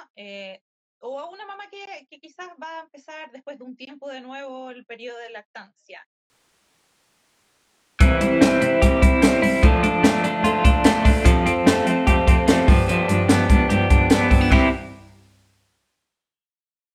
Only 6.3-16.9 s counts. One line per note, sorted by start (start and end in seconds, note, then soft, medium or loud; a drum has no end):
8.00 8.09 C2 medium
8.00 8.21 C3 medium
8.00 8.21 E3 medium
8.00 8.21 G3 medium
8.00 8.21 C4 medium
8.00 8.19 E4 medium
8.00 kick loud
8.00 closed hi-hat medium
8.20 8.29 C2 medium
8.20 8.40 G3 soft
8.20 8.40 C4 medium
8.20 8.40 E4 medium
8.20 closed hi-hat medium
8.40 8.49 C2 medium
8.40 8.61 C3 medium
8.40 8.61 E3 medium
8.40 8.61 G3 medium
8.40 8.61 C4 medium
8.40 8.60 E4 medium
8.40 snare loud
8.40 closed hi-hat medium
8.61 8.69 C3 medium
8.61 8.81 G3 soft
8.61 8.82 C4 medium
8.61 8.81 E4 medium
8.61 closed hi-hat medium
8.82 8.90 C2 medium
8.82 9.02 E3 medium
8.82 9.02 G3 medium
8.82 9.02 C4 soft
8.82 9.01 E4 medium
8.82 9.67 G4 medium
8.82 kick medium
8.82 closed hi-hat medium
9.02 9.10 C2 medium
9.02 9.22 G3 soft
9.02 9.22 C4 medium
9.02 9.22 E4 medium
9.02 kick medium
9.02 closed hi-hat medium
9.22 9.30 C2 loud
9.22 9.42 C3 medium
9.22 9.43 E3 medium
9.22 9.43 G3 medium
9.22 9.43 C4 medium
9.22 9.41 E4 medium
9.22 snare loud
9.22 closed hi-hat medium
9.42 9.50 C2 medium
9.42 9.63 G3 soft
9.42 9.63 C4 soft
9.42 9.63 E4 soft
9.42 open hi-hat medium
9.63 9.71 D2 medium
9.63 9.83 D3 medium
9.63 11.25 F3 medium
9.63 9.84 A3 medium
9.63 9.84 D4 medium
9.63 9.83 F4 medium
9.63 9.82 A4 medium
9.63 kick loud
9.63 closed hi-hat medium
9.82 9.90 D2 medium
9.82 10.03 D4 soft
9.82 10.03 F4 soft
9.82 10.04 A4 medium
9.82 closed hi-hat medium
10.03 10.11 D2 medium
10.03 10.24 D3 medium
10.03 10.24 A3 medium
10.03 10.24 D4 medium
10.03 10.24 F4 medium
10.03 10.23 A4 medium
10.03 snare loud
10.03 closed hi-hat medium
10.23 10.31 D3 medium
10.23 10.44 D4 soft
10.23 10.44 F4 soft
10.23 10.44 A4 medium
10.23 closed hi-hat medium
10.44 10.52 D2 medium
10.44 10.64 A3 medium
10.44 10.65 D4 medium
10.44 10.64 F4 medium
10.44 10.63 A4 medium
10.44 closed hi-hat medium
10.64 10.73 D2 medium
10.64 10.84 D4 soft
10.64 10.84 F4 soft
10.64 10.84 A4 medium
10.64 kick medium
10.64 closed hi-hat medium
10.84 10.93 D2 medium
10.84 11.05 D3 medium
10.84 11.05 A3 medium
10.84 11.05 D4 medium
10.84 11.04 F4 medium
10.84 11.03 A4 medium
10.84 snare loud
10.84 closed hi-hat medium
11.04 11.13 D2 loud
11.04 11.25 D4 soft
11.04 11.25 F4 soft
11.04 11.25 A4 medium
11.04 kick medium
11.04 open hi-hat medium
11.25 11.34 F2 medium
11.25 11.46 F3 medium
11.25 11.46 G3 medium
11.25 11.46 C4 medium
11.25 11.46 F4 medium
11.25 11.44 A4 medium
11.25 kick loud
11.25 closed hi-hat medium
11.45 11.53 F2 medium
11.45 11.66 C4 soft
11.45 11.66 F4 soft
11.45 11.66 A4 medium
11.45 closed hi-hat medium
11.66 11.74 F2 loud
11.66 11.87 F3 medium
11.66 11.87 G3 medium
11.66 12.47 A3 medium
11.66 11.87 C4 medium
11.66 11.86 F4 medium
11.66 11.86 A4 medium
11.66 snare loud
11.66 closed hi-hat medium
11.86 11.94 F3 medium
11.86 12.07 C4 soft
11.86 12.07 F4 medium
11.86 12.07 A4 medium
11.86 closed hi-hat medium
12.07 12.15 F2 loud
12.07 12.27 G3 medium
12.07 12.27 C4 medium
12.07 12.27 F4 medium
12.07 12.91 G4 medium
12.07 12.26 A4 medium
12.07 kick medium
12.07 closed hi-hat medium
12.27 12.35 F2 medium
12.27 12.46 C4 soft
12.27 12.46 F4 medium
12.27 12.47 A4 medium
12.27 kick medium
12.27 closed hi-hat medium
12.46 12.56 F2 medium
12.46 12.68 F3 medium
12.46 12.68 G3 medium
12.46 12.72 A3 medium
12.46 12.68 C4 medium
12.46 12.67 F4 medium
12.46 12.66 A4 medium
12.46 snare loud
12.46 closed hi-hat medium
12.67 12.76 G2 loud
12.67 12.87 F3 soft
12.67 12.87 B3 soft
12.67 12.88 D4 soft
12.67 12.88 G4 medium
12.67 kick medium
12.67 open hi-hat medium
12.88 13.09 G2 medium
12.88 13.09 D3 medium
12.88 13.09 F3 medium
12.88 13.08 B3 medium
12.88 13.08 D4 medium
12.88 13.07 G4 medium
12.88 closed hi-hat medium
13.08 13.17 G2 medium
13.08 13.28 F3 soft
13.08 13.28 B3 soft
13.08 13.28 D4 soft
13.08 13.28 G4 medium
13.08 closed hi-hat medium
13.28 13.49 G2 medium
13.28 13.37 G2 medium
13.28 13.49 D3 medium
13.28 13.50 F3 medium
13.28 13.50 B3 medium
13.28 13.49 D4 medium
13.28 13.48 G4 medium
13.28 snare loud
13.28 closed hi-hat medium
13.49 13.68 F3 soft
13.49 13.57 G3 medium
13.49 13.69 B3 medium
13.49 13.70 D4 soft
13.49 13.70 G4 medium
13.49 kick medium
13.49 closed hi-hat medium
13.69 13.78 G2 loud
13.69 13.90 F3 medium
13.69 13.90 B3 medium
13.69 13.89 D4 medium
13.69 13.89 G4 medium
13.69 closed hi-hat medium
13.90 13.99 G2 medium
13.90 14.09 F3 soft
13.90 14.10 B3 soft
13.90 14.10 D4 medium
13.90 14.10 G4 medium
13.90 kick medium
13.90 closed hi-hat medium
14.10 14.18 G2 medium
14.10 14.31 G2 medium
14.10 14.31 D3 medium
14.10 14.31 F3 medium
14.10 14.30 B3 medium
14.10 14.30 D4 medium
14.10 14.29 G4 medium
14.10 snare loud
14.10 closed hi-hat medium
14.30 14.39 G2 medium
14.30 14.51 F3 soft
14.30 14.51 B3 soft
14.30 14.41 C4 medium
14.30 14.52 D4 medium
14.30 14.51 G4 medium
14.30 kick medium
14.30 open hi-hat medium
14.41 14.52 D4 soft
14.50 14.60 C2 medium
14.50 14.67 C3 medium
14.50 14.68 E3 medium
14.50 14.68 G3 medium
14.50 14.68 C4 medium
14.50 14.69 E4 medium
14.50 14.69 G4 medium
14.50 kick medium
14.50 crash medium